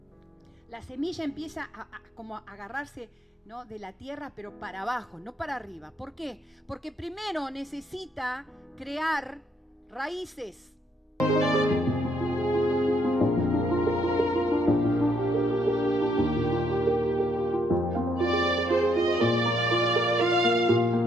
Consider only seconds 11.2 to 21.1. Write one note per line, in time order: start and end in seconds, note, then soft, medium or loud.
11.20 11.66 G#2 medium
11.20 11.72 D#3 medium
11.20 11.67 C4 medium
11.20 11.71 C4 medium
11.20 11.35 D#4 medium
11.20 11.67 G#4 medium
11.20 11.43 C5 medium
11.20 11.40 D#5 medium
11.20 11.70 D#5 medium
11.30 11.38 G#4 medium
11.35 11.63 D#4 soft
11.42 11.69 D5 medium
11.42 11.51 G#5 medium
11.53 11.70 G#4 medium
11.53 11.63 C5 medium
11.68 13.16 F2 soft
11.68 13.15 C4 medium
11.68 13.15 G#4 soft
11.68 14.64 F5 medium
11.87 12.13 C3 soft
12.04 12.30 C4 soft
12.20 12.47 F4 soft
12.37 12.63 G#4 soft
12.54 12.80 F4 soft
12.71 12.97 G#4 soft
12.88 13.14 F4 soft
13.04 13.20 C4 soft
13.19 14.65 A#1 soft
13.19 16.18 D4 medium
13.19 14.64 A#4 medium
13.19 17.70 A#4 medium
13.37 13.63 F2 soft
13.54 13.80 D4 soft
13.71 13.97 F4 soft
13.87 14.13 A#4 soft
14.03 14.29 F4 soft
14.19 14.45 A#4 soft
14.35 14.62 F4 soft
14.52 14.68 D4 soft
14.67 16.14 A#1 soft
14.67 17.46 G4 medium
14.67 17.71 G5 medium
14.84 15.11 A#2 soft
15.01 15.28 D4 soft
15.18 15.44 G4 soft
15.34 15.61 A#4 soft
15.50 15.77 G4 soft
15.67 15.94 A#4 soft
15.84 16.11 G4 soft
16.02 16.19 D4 soft
16.18 17.66 D#2 soft
16.18 17.70 F4 medium
16.36 16.63 A#2 soft
16.52 16.79 F4 soft
16.70 16.96 G4 soft
16.87 17.13 A#4 soft
17.03 17.30 G4 soft
17.20 17.47 A#4 soft
17.36 17.64 G4 soft
17.53 17.70 F4 soft
17.70 19.17 F2 soft
17.70 17.78 F4 medium
17.70 20.65 F4 medium
17.70 19.17 G#4 medium
17.70 20.65 F5 medium
17.95 18.36 C4 soft
17.95 18.03 F5 medium
18.07 18.15 C5 soft
18.20 18.28 F4 medium
18.20 18.61 F4 soft
18.20 18.67 D5 medium
18.33 18.41 G#4 medium
18.45 18.53 C5 medium
18.45 18.86 C5 soft
18.58 18.66 G#4 medium
18.70 18.78 F4 medium
18.70 19.11 G#4 soft
18.70 18.96 C5 medium
18.83 18.90 G#4 soft
18.96 19.21 F4 soft
18.96 19.20 D#5 medium
19.08 19.15 C5 medium
19.20 20.65 A#2 medium
19.20 19.28 A#4 medium
19.20 21.06 A#4 medium
19.20 20.20 D5 medium
19.46 19.86 A#3 soft
19.46 19.53 A#5 medium
19.58 19.65 F5 medium
19.71 20.10 F4 soft
19.71 19.78 A#4 medium
19.82 19.90 D5 medium
19.95 20.35 A#4 soft
19.95 20.02 F5 medium
20.07 20.14 D5 medium
20.19 20.60 F4 medium
20.19 20.27 A#4 medium
20.19 20.69 F5 medium
20.32 20.39 D5 medium
20.44 20.69 A#3 soft
20.56 20.64 F5 medium
20.69 21.06 A#2 medium
20.69 20.76 G4 medium
20.93 21.06 A#3 soft
20.93 21.01 G5 medium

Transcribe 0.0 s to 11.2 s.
La semilla empieza a, como a agarrarse ¿no? de la tierra, pero para abajo, no para arriba. ¿Por qué? Porque primero necesita crear raíces.